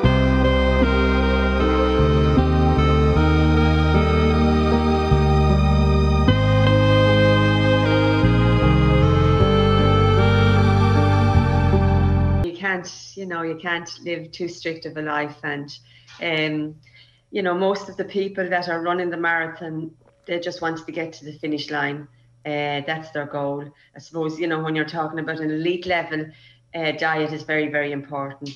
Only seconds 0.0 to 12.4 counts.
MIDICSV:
0, 0, Header, 1, 6, 480
1, 0, Start_track
1, 0, Tempo, 779221
1, 25, Time_signature, 4, 2, 24, 8
1, 7663, End_track
2, 0, Start_track
2, 0, Title_t, "String section"
2, 0, Program_c, 0, 48
2, 26, Note_on_c, 0, 72, 74
2, 27, Note_on_c, 0, 87, 72
2, 28, Note_on_c, 0, 75, 63
2, 29, Note_on_c, 0, 79, 64
2, 1927, Note_off_c, 0, 72, 0
2, 1938, Note_on_c, 0, 58, 71
2, 3843, Note_off_c, 0, 58, 0
2, 3843, Note_off_c, 0, 79, 0
2, 3870, Note_on_c, 0, 80, 68
2, 3872, Note_on_c, 0, 72, 66
2, 5762, Note_off_c, 0, 75, 0
2, 5762, Note_off_c, 0, 87, 0
2, 5768, Note_off_c, 0, 80, 0
2, 5769, Note_off_c, 0, 72, 0
2, 5788, Note_on_c, 0, 58, 76
2, 5790, Note_on_c, 0, 79, 67
2, 5790, Note_on_c, 0, 81, 67
2, 5792, Note_on_c, 0, 86, 83
2, 7663, Note_off_c, 0, 58, 0
2, 7663, Note_off_c, 0, 79, 0
2, 7663, Note_off_c, 0, 81, 0
2, 7663, Note_off_c, 0, 86, 0
2, 7663, End_track
3, 0, Start_track
3, 0, Title_t, "Alto saxophone"
3, 0, Program_c, 1, 65
3, 28, Note_on_c, 1, 72, 88
3, 250, Note_off_c, 1, 72, 0
3, 270, Note_on_c, 1, 72, 96
3, 512, Note_on_c, 1, 70, 103
3, 521, Note_off_c, 1, 72, 0
3, 746, Note_off_c, 1, 70, 0
3, 750, Note_on_c, 1, 70, 80
3, 971, Note_off_c, 1, 70, 0
3, 986, Note_on_c, 1, 69, 90
3, 1441, Note_off_c, 1, 69, 0
3, 1465, Note_on_c, 1, 67, 82
3, 1689, Note_off_c, 1, 67, 0
3, 1712, Note_on_c, 1, 69, 90
3, 1950, Note_on_c, 1, 70, 84
3, 1959, Note_off_c, 1, 69, 0
3, 2188, Note_off_c, 1, 70, 0
3, 2193, Note_on_c, 1, 70, 79
3, 2432, Note_on_c, 1, 69, 90
3, 2441, Note_off_c, 1, 70, 0
3, 2667, Note_off_c, 1, 69, 0
3, 2671, Note_on_c, 1, 67, 79
3, 3604, Note_off_c, 1, 67, 0
3, 3868, Note_on_c, 1, 72, 100
3, 4090, Note_off_c, 1, 72, 0
3, 4105, Note_on_c, 1, 72, 118
3, 4838, Note_on_c, 1, 70, 95
3, 4847, Note_off_c, 1, 72, 0
3, 5072, Note_off_c, 1, 70, 0
3, 5075, Note_on_c, 1, 68, 84
3, 5555, Note_on_c, 1, 69, 103
3, 5565, Note_off_c, 1, 68, 0
3, 6277, Note_on_c, 1, 70, 96
3, 6286, Note_off_c, 1, 69, 0
3, 6512, Note_on_c, 1, 67, 73
3, 6521, Note_off_c, 1, 70, 0
3, 7229, Note_off_c, 1, 67, 0
3, 7663, End_track
4, 0, Start_track
4, 0, Title_t, "Steel-string acoustic guitar"
4, 0, Program_c, 2, 25
4, 0, Note_on_c, 2, 55, 69
4, 24, Note_on_c, 2, 48, 79
4, 263, Note_on_c, 2, 60, 50
4, 496, Note_off_c, 2, 60, 0
4, 504, Note_on_c, 2, 60, 49
4, 508, Note_on_c, 2, 63, 45
4, 511, Note_on_c, 2, 67, 54
4, 976, Note_off_c, 2, 60, 0
4, 982, Note_on_c, 2, 60, 50
4, 984, Note_off_c, 2, 63, 0
4, 986, Note_off_c, 2, 67, 0
4, 987, Note_on_c, 2, 63, 51
4, 988, Note_on_c, 2, 67, 53
4, 1221, Note_off_c, 2, 55, 0
4, 1945, Note_off_c, 2, 48, 0
4, 1992, Note_off_c, 2, 60, 0
4, 2188, Note_on_c, 2, 58, 51
4, 2420, Note_off_c, 2, 58, 0
4, 2427, Note_on_c, 2, 58, 51
4, 2429, Note_off_c, 2, 63, 0
4, 2432, Note_on_c, 2, 63, 57
4, 2433, Note_off_c, 2, 67, 0
4, 2435, Note_on_c, 2, 67, 56
4, 2898, Note_off_c, 2, 58, 0
4, 2906, Note_on_c, 2, 58, 53
4, 2907, Note_off_c, 2, 67, 0
4, 2908, Note_off_c, 2, 63, 0
4, 2911, Note_on_c, 2, 63, 54
4, 2915, Note_on_c, 2, 67, 56
4, 3865, Note_on_c, 2, 44, 76
4, 3914, Note_off_c, 2, 58, 0
4, 3918, Note_off_c, 2, 67, 0
4, 4106, Note_on_c, 2, 60, 55
4, 4341, Note_off_c, 2, 60, 0
4, 4349, Note_on_c, 2, 60, 48
4, 4351, Note_off_c, 2, 63, 0
4, 4353, Note_on_c, 2, 63, 51
4, 4357, Note_on_c, 2, 68, 56
4, 4823, Note_off_c, 2, 60, 0
4, 4828, Note_off_c, 2, 63, 0
4, 4831, Note_off_c, 2, 68, 0
4, 4831, Note_on_c, 2, 60, 55
4, 4835, Note_on_c, 2, 63, 57
4, 5785, Note_off_c, 2, 44, 0
4, 5790, Note_on_c, 2, 43, 73
4, 5836, Note_off_c, 2, 60, 0
4, 5838, Note_off_c, 2, 63, 0
4, 6029, Note_on_c, 2, 58, 56
4, 6259, Note_off_c, 2, 58, 0
4, 6267, Note_on_c, 2, 58, 53
4, 6271, Note_on_c, 2, 62, 51
4, 6740, Note_off_c, 2, 58, 0
4, 6744, Note_off_c, 2, 62, 0
4, 6747, Note_on_c, 2, 58, 51
4, 6752, Note_on_c, 2, 62, 51
4, 6756, Note_on_c, 2, 69, 58
4, 7663, Note_off_c, 2, 43, 0
4, 7663, Note_off_c, 2, 58, 0
4, 7663, Note_off_c, 2, 62, 0
4, 7663, Note_off_c, 2, 69, 0
4, 7663, End_track
5, 0, Start_track
5, 0, Title_t, "Grand piano"
5, 0, Program_c, 3, 0
5, 0, Control_c, 3, 64, 127
5, 20, Note_on_c, 3, 48, 59
5, 33, Control_c, 3, 64, 0
5, 145, Control_c, 3, 64, 127
5, 262, Note_on_c, 3, 55, 41
5, 502, Note_on_c, 3, 60, 54
5, 983, Note_on_c, 3, 63, 51
5, 1199, Note_off_c, 3, 55, 0
5, 1439, Note_off_c, 3, 60, 0
5, 1458, Note_on_c, 3, 60, 57
5, 1918, Note_off_c, 3, 48, 0
5, 1920, Note_off_c, 3, 63, 0
5, 1927, Note_off_c, 3, 60, 0
5, 1947, Note_on_c, 3, 63, 55
5, 1952, Control_c, 3, 64, 0
5, 2055, Control_c, 3, 64, 127
5, 2183, Note_on_c, 3, 58, 46
5, 2425, Note_on_c, 3, 55, 51
5, 2895, Note_off_c, 3, 58, 0
5, 2905, Note_on_c, 3, 58, 52
5, 3361, Note_off_c, 3, 55, 0
5, 3385, Note_on_c, 3, 55, 60
5, 3840, Note_off_c, 3, 58, 0
5, 3842, Note_off_c, 3, 63, 0
5, 3851, Note_off_c, 3, 55, 0
5, 3865, Note_on_c, 3, 60, 64
5, 3873, Control_c, 3, 64, 0
5, 3986, Control_c, 3, 64, 127
5, 4106, Note_on_c, 3, 63, 49
5, 4348, Note_on_c, 3, 56, 50
5, 4816, Note_off_c, 3, 63, 0
5, 4825, Note_on_c, 3, 63, 58
5, 5282, Note_off_c, 3, 56, 0
5, 5311, Note_on_c, 3, 51, 58
5, 5761, Note_off_c, 3, 60, 0
5, 5761, Note_off_c, 3, 63, 0
5, 5774, Note_off_c, 3, 51, 0
5, 5789, Note_on_c, 3, 55, 63
5, 5794, Control_c, 3, 64, 0
5, 5907, Control_c, 3, 64, 127
5, 6030, Note_on_c, 3, 62, 45
5, 6256, Note_off_c, 3, 55, 0
5, 6265, Note_on_c, 3, 55, 57
5, 6738, Note_off_c, 3, 62, 0
5, 6747, Note_on_c, 3, 62, 52
5, 7201, Note_off_c, 3, 55, 0
5, 7223, Note_on_c, 3, 55, 58
5, 7663, Note_off_c, 3, 55, 0
5, 7663, Note_off_c, 3, 62, 0
5, 7663, End_track
6, 0, Start_track
6, 0, Title_t, "Fretless electric bass"
6, 0, Program_c, 4, 35
6, 23, Note_on_c, 4, 36, 96
6, 1199, Note_off_c, 4, 36, 0
6, 1222, Note_on_c, 4, 38, 68
6, 1447, Note_off_c, 4, 38, 0
6, 1461, Note_on_c, 4, 39, 82
6, 1686, Note_off_c, 4, 39, 0
6, 1703, Note_on_c, 4, 38, 77
6, 1927, Note_off_c, 4, 38, 0
6, 1941, Note_on_c, 4, 39, 86
6, 3118, Note_off_c, 4, 39, 0
6, 3145, Note_on_c, 4, 38, 75
6, 3841, Note_off_c, 4, 38, 0
6, 3865, Note_on_c, 4, 32, 88
6, 5041, Note_off_c, 4, 32, 0
6, 5067, Note_on_c, 4, 34, 74
6, 5290, Note_off_c, 4, 34, 0
6, 5306, Note_on_c, 4, 36, 81
6, 5529, Note_off_c, 4, 36, 0
6, 5546, Note_on_c, 4, 29, 90
6, 5769, Note_off_c, 4, 29, 0
6, 5788, Note_on_c, 4, 31, 101
6, 6962, Note_off_c, 4, 31, 0
6, 6985, Note_on_c, 4, 29, 89
6, 7663, Note_off_c, 4, 29, 0
6, 7663, End_track
0, 0, End_of_file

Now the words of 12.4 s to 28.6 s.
You can't, you know, you can't live too strict of a life. And, um, you know, most of the people that are running the marathon, they just want to get to the finish line. Uh, that's their goal. I suppose, you know, when you're talking about an elite level, uh, diet is very, very important.